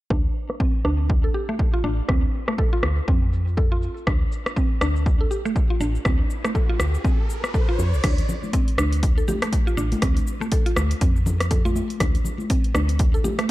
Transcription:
0.10 D2 D4, kick, cross-stick
0.36 shaker
0.50 cross-stick
0.60 C4, kick
0.85 D2 D4, cross-stick
1.10 kick
1.24 A4
1.34 G4
1.49 A3
1.59 kick
1.74 F4
1.84 A1 D4, shaker
1.99 shaker
2.09 D2 C4, kick, cross-stick
2.34 shaker
2.48 A3, cross-stick, shaker
2.58 A4, kick
2.73 F4
2.83 D2, cross-stick, shaker
2.98 shaker
3.08 F2 C4, kick
3.33 shaker
3.48 shaker
3.57 A4, kick, shaker
3.72 F4
3.82 shaker
3.97 shaker
4.07 D2 D4, kick, cross-stick, riser, shaker
4.32 shaker
4.46 cross-stick, shaker
4.57 C4, kick, shaker
4.81 D2 D4, cross-stick, shaker
4.96 shaker
5.06 kick, shaker
5.21 A4
5.31 G4, shaker
5.45 A3, shaker
5.56 kick, shaker
5.70 F4
5.80 A1 D4, shaker
5.95 shaker
6.05 D2 C4, kick, cross-stick, shaker
6.30 shaker
6.44 A3, cross-stick, shaker
6.55 A4, kick, shaker
6.69 F4
6.80 D2, cross-stick, shaker
6.95 shaker
7.04 C4, kick, shaker
7.30 shaker
7.44 cross-stick, shaker
7.54 A4, kick, shaker
7.69 F4
7.79 F2, shaker
7.94 C2, shaker
8.04 D2 D4, kick, cross-stick, closed hi-hat, crash, low conga, shaker
8.18 closed hi-hat, shaker
8.29 low conga, shaker
8.43 high conga, shaker
8.53 C4, kick, closed hi-hat, shaker
8.68 closed hi-hat
8.78 D2 D4, cross-stick, high conga, shaker
8.93 closed hi-hat, shaker
9.03 kick, closed hi-hat, shaker
9.18 A4, shaker
9.28 G4, high conga, low conga, shaker
9.42 A3, cross-stick, closed hi-hat, high conga, shaker
9.53 kick, closed hi-hat, shaker
9.67 F4, shaker
9.77 A1 D4, shaker
9.92 closed hi-hat, high conga, shaker
10.02 D2 C4, kick, cross-stick, closed hi-hat, low conga, shaker
10.17 closed hi-hat, shaker
10.27 shaker
10.40 A3, high conga, shaker
10.52 A4, kick, closed hi-hat, shaker
10.66 F4, closed hi-hat
10.76 D2, cross-stick, high conga, shaker
10.91 closed hi-hat, shaker
11.01 F2 C4, kick, closed hi-hat, shaker
11.16 shaker
11.26 low conga, shaker
11.40 cross-stick, closed hi-hat, shaker
11.51 A4, kick, closed hi-hat, low conga, shaker
11.65 F4, high conga, shaker
11.76 high conga, shaker
11.90 closed hi-hat, shaker
12.00 D2 D4, kick, cross-stick, closed hi-hat, low conga, shaker
12.15 closed hi-hat, shaker
12.25 low conga, shaker
12.38 high conga, shaker
12.50 C4, kick, closed hi-hat, shaker
12.64 closed hi-hat
12.75 D2 D4, cross-stick, high conga, shaker
12.89 closed hi-hat, shaker
12.99 kick, closed hi-hat, shaker
13.14 A4, shaker
13.24 G4, high conga, low conga, shaker
13.39 A3, cross-stick, closed hi-hat, high conga, shaker

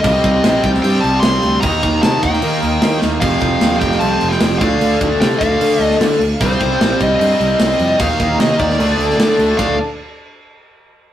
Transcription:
Already playing: F5
0.00 C3 D#5
0.04 C2 G3 C4 G4, kick, crash
0.24 C2, kick, crash
0.44 A#1, snare, crash
0.63 C2 G5, kick, crash
0.74 snare
0.82 G2 G5, crash
1.01 C2 A5, crash
1.20 C2 C6, snare, crash
1.43 D2, crash
1.61 D#2 D#3 A#3 D#4 A#4 F5 A#5, kick, crash
1.65 D#4
1.83 D#2, kick, crash
2.02 C3 A5, snare, crash
2.22 D#2 G5, kick, crash
2.33 snare
2.42 D#3, crash
2.62 D#2, crash
2.82 D#3, snare, crash
3.02 D#2, snare
3.20 F1 F2 C3 F3 F4 C5 F5 G5, kick, crash
3.41 F1, kick, crash
3.61 D#2, snare, crash
3.80 F1 G5, kick, crash
3.91 snare
3.99 C2 A5, crash
4.21 F1, crash
4.29 G5, snare
4.40 F1, snare, crash
4.58 D2 D3 A3 F5, kick, crash
4.63 D4 A4 F5
4.81 D2, crash
5.01 D2, kick, crash
5.21 C3 G5, snare, crash
5.39 D2 F5, kick, crash
5.61 D3, crash
5.80 D2 D#5, crash
5.91 snare
6.01 D3, snare, crash
6.19 D2, crash
6.41 C2 C3 G3 C4 G4 C5, kick, crash
6.61 C2, kick, crash
6.81 A#1, snare, crash
7.01 C2 D#5, kick, crash
7.20 G2 D#5, crash
7.40 C2, crash
7.60 C2, snare, crash
7.79 F2, crash
7.99 D#2 D#3 A#3 D#4 A#4 F5, kick, crash
8.20 D#2, kick, crash
8.38 C3 D#5, snare, crash
8.59 D#2 D5, kick, crash
8.70 snare
8.79 D2 D3 A3 D4 A4 D5, crash
8.98 D2, crash
9.10 snare
9.18 D3, snare, crash
9.39 D2, crash
9.58 D2 D3 A3 D4 A4 F5, kick, crash
9.62 D4 D5

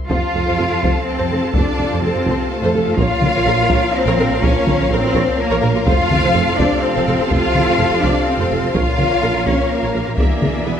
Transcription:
0.09 F1 F2 C3 F3 C4 F4 A4 C5 F5 A5, taiko
0.33 F1 F2 F4 A4
0.45 F2 A4 C5
0.57 F1 F2 A4
0.70 F2 F4 A4
0.81 F1 F2 A4 C5, taiko
1.06 C4 C5
1.17 F2 A4 C5
1.29 F1 F2 A4
1.42 F2 F4 A4
1.53 F1 F2 D4 A4 C5 D5, taiko
1.78 F1 F2 F4 A4
1.90 F2 A4 C5
2.01 F1 F2 C4 C5
2.06 A4
2.13 F2 F4 A4
2.25 F1 F2, taiko
2.29 A4 C5
2.49 A3 A4
2.61 F2 A4 C5
2.73 F1 F2 A4
2.85 F2 F4 A4
2.96 A#1 A#2 F3 A#3 F4 A#4 C#5 F5, taiko
3.21 A#1 F4 A#4, taiko mid
3.33 A#1 A#4 C#5
3.45 A#1 A#4
3.57 A#1
3.61 F4 A#4
3.68 A#1 A#4, taiko
3.73 C#5
3.95 C4 C5
4.05 A#1 A#4 C#5
4.17 A#1 A#4
4.31 A#1 F4 A#4
4.42 A#1 C#4 A#4 C#5, taiko
4.66 A#1 F4 A#4, taiko mid
4.78 A#1 A#4 C#5
4.90 A#1 C4 A#4 C5
5.02 A#1 F4 A#4
5.14 A#1 A#4 C#5, taiko
5.38 A#3 A#4
5.50 A#1 A#4 C#5
5.62 A#1 A#4
5.74 A#1 F4 A#4
5.86 F1 F2 C3 F3 C4 F4 A4 C5 F5, taiko
6.10 F1 F4 A4, taiko mid
6.23 F1 A4 C5
6.34 F1 A4
6.46 F1 F4 A4
6.58 F1 D4 A4 C5 D5, taiko
6.82 C4 C5
6.95 F1 A4 C5
7.07 F1 A4
7.19 F1 F4 A4
7.30 F1 F4 A4 C5 F5, taiko
7.54 F1 F4 A4, taiko mid
7.66 F1 A4 C5
7.78 F1 A4
7.90 F1 F4 A4
8.02 F1 D4 A4 C5 D5, taiko
8.27 C4 C5
8.38 F1 A4 C5
8.50 F1 A4
8.63 F1 F4 A4
8.74 A#1 A#2 F3 C#4 F4 A#4 C#5 F5, taiko
8.97 A#1 F4 A#4, taiko mid
9.09 A#1 A#4 C#5
9.22 A#1 A#4
9.34 A#1 F4 A#4
9.45 A#1 C#4 A#4 C#5, taiko
9.70 A#3 A#4
9.83 A#1 A#4 C#5
9.94 A#1 A#4
10.07 A#1 F4 A#4
10.18 E1 E2 B2 E3 A#3 D4 G#4 A#4 D5 E5, taiko
10.22 D5
10.41 E1 E2 G#4, taiko mid
10.54 E2 G#4 D5
10.66 E1 E2 B3 G#4 B4

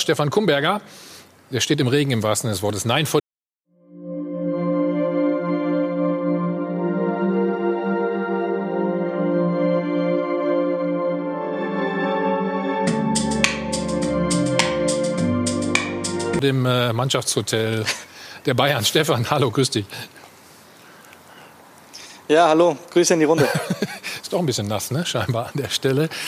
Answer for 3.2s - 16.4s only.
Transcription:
3.64 F3 D4 C5
5.94 G3 F4 A#4
8.25 F3 D4 C5
10.57 G3 C#4 A4
12.86 D2 F3 D4 C5, shaker
13.16 shaker
13.31 shaker
13.44 finger snap, shaker
13.73 shaker
13.88 shaker
14.02 D2, shaker
14.31 C2, shaker
14.46 shaker
14.59 D2, finger snap, shaker
14.88 shaker
15.04 shaker
15.18 G1 G3 F4 A#4, shaker
15.47 shaker
15.62 shaker
15.75 finger snap, shaker
16.04 shaker
16.20 shaker
16.33 D2, shaker

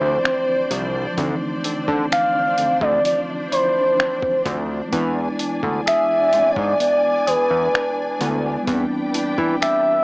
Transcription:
Already playing: D3 E3 F3 A3 C4 D4 E4 C5 D5
0.01 D2
0.24 C4, finger snap
0.71 C2 F3, closed hi-hat
1.14 F3 A3
1.18 D2 D3 C4, kick, closed hi-hat
1.22 D#4
1.29 E3
1.64 D3 C4, closed hi-hat
1.88 D3, kick
2.12 F5, finger snap, closed hi-hat
2.58 D2 C4, closed hi-hat
2.81 D2 D5, kick
3.05 F3 D5, closed hi-hat
3.52 E4 C5, closed hi-hat
3.99 C4, finger snap
4.23 kick
4.46 D2 F3, kick, closed hi-hat
4.88 G#3 B3
4.93 E2 E3 D4 D5 G#5, kick, closed hi-hat
4.97 E4
5.39 D4, closed hi-hat
5.63 D2, kick
5.86 G#4 E5, finger snap, closed hi-hat
6.33 G#2 C4, closed hi-hat
6.51 C#5
6.56 G#2 D4 D5, kick
6.80 B3 D5, closed hi-hat
7.27 E2 G#4 B4, closed hi-hat
7.51 E2
7.74 D4, finger snap
8.19 D2 G#3 B3 D4, closed hi-hat
8.23 E4
8.63 G3 B3
8.67 E2 E3 C4 D4 B4 D5 G5, kick, closed hi-hat
8.72 C#4
8.78 D4
9.14 E3 D4, closed hi-hat
9.38 E3, kick
9.61 G4 E5, finger snap, closed hi-hat

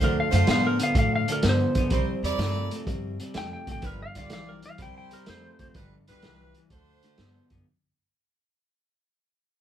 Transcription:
Already playing: D4
0.00 D2 D3 A3 F#4 A#4 C5
0.20 F5
0.31 F#2 D3 A3 D4 F#4 C5, closed hi-hat
0.35 F5
0.47 A2 D3 B3 F5, snare, closed hi-hat
0.67 A#4
0.79 D3 B3 F5, closed hi-hat
0.95 A2 D3 A3 F5, kick, closed hi-hat
1.16 F5
1.28 D3 A3, closed hi-hat
1.32 A#4
1.43 G2 D3 B3, snare, closed hi-hat
1.49 C5
1.75 B1 D3 B3, kick, closed hi-hat
1.90 C2 C3 G3 E4 A#4 C5, kick, closed hi-hat
2.23 E2 C3 G3 E4 A#4 D5, closed hi-hat
2.38 G2 C3 A3, snare, closed hi-hat
2.71 C3 A3, closed hi-hat
2.87 G2 C3 G3, kick, closed hi-hat
3.20 C3 G3, closed hi-hat
3.34 F2 C3 A3 G5, snare, closed hi-hat
3.53 G5
3.67 A1 C3 A3, kick, closed hi-hat
3.72 G5
3.82 G1 G2 D3 F4 G4 B4, kick, closed hi-hat
3.86 A#4
4.02 F5
4.15 B1 G2 D3 F4 G4 D5 F5, closed hi-hat
4.30 B1 G2 E3 F5, snare, closed hi-hat
4.49 A#4
4.62 G2 E3 F5, closed hi-hat
4.78 C2 C3 G3 E4 A#4 C5, kick, closed hi-hat
4.82 G5
4.98 G5
5.11 C3 G3 A#4, closed hi-hat
5.26 F2 C3 A3 C5, snare, closed hi-hat
5.59 E2 C3 A3, kick, closed hi-hat
5.74 G1 G2 D3 F4 G4 B4, kick, closed hi-hat
6.08 B1 G2 D3 F4 G4 B4, closed hi-hat
6.22 C2 G2 E3, snare, closed hi-hat
6.54 G2 E3, closed hi-hat
6.70 D2 D3 A3 D4 F#4 C5, kick, closed hi-hat
7.03 D3 A3, closed hi-hat
7.18 G2 D3 B3, snare, closed hi-hat
7.50 F#2 D3 B3, kick, closed hi-hat

